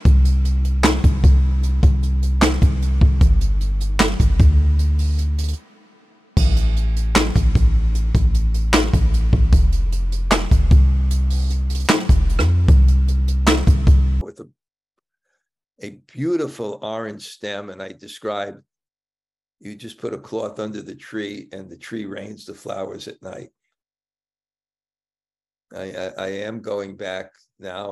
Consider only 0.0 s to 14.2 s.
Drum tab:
CC |--------------------------------|--------------------------------|--------------------------------|--------------------------------|
HH |x---x---x---x---x---x---x-------|x---x---x---x---x---x---x-------|x---x---x---x---x---x---x-------|x---o---x---xxxx----------------|
CP |----------------x---------------|----------------x---------------|----------------x---------------|--------------------------------|
SD |----------------o---------------|----------------o---------------|----------------o---------------|--------------------------------|
BD |o-------------------o---o-------|----o---------------o-------o---|o-------------------o---o-------|--------------------------------|

CC |x-------------------------------|--------------------------------|--------------------------------|--------------------------------|
HH |----x---x---x---x---x---x-------|x---x---x---x---x---x---x-------|x---x---x---x---x---x---x-------|x---o---x---xxxxx---x---x-------|
CP |----------------x---------------|----------------x---------------|----------------x---------------|----------------x---------------|
SD |----------------o---------------|----------------o---------------|----------------o---------------|----------------o---------r-----|
BD |o-------------------o---o-------|----o---------------o-------o---|o-------------------o---o-------|--------------------o-----------|

CC |--------------------------------|
HH |x---x---x---x---x---x---x-------|
CP |----------------x---------------|
SD |----------------o---------------|
BD |o-------------------o---o-------|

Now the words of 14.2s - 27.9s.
with a, a beautiful orange stem. And I describe you just put a cloth under the tree and the tree rains the flowers at night. I, I, I am going back now,